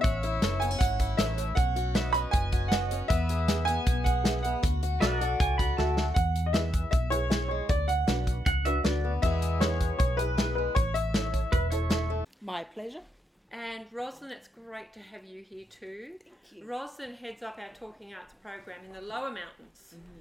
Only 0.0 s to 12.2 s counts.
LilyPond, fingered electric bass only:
\new Staff \with { instrumentName = "Fingered electric bass" } { \clef bass \time 4/4 \key e \mixolydian \tempo 4 = 157 a,,4 fis,,4 gis,,4 a,,4 | b,,2 fis,,2 | e,2 b,,2 | d,4 b,,4 cis,4 d,4 |
e,2 b,,2 | d,4 b,,4 cis,4 d,4 | e,2 b,,2 | a,,2 e,,2 | }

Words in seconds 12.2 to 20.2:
My pleasure. And Rosalind, it's great to have you here too. Thank you. Rosalind heads up our Talking Arts program in the lower mountains.